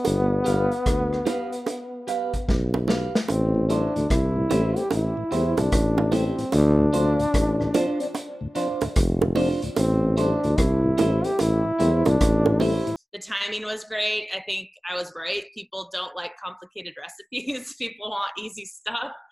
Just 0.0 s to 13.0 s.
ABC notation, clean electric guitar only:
X:1
M:4/4
L:1/8
Q:"Swing 16ths" 1/4=74
K:Am
V:1 name="Clean electric guitar"
z [GBf] z [GBf] z [GBf] z [GBf] | z [EGc] z [EGc] z [EGc] z [EGc] | z [DFc] z [DFc] z [DFc] z [DFc] | z [EGc] z [EGc] z [EGc] z [EGc] |]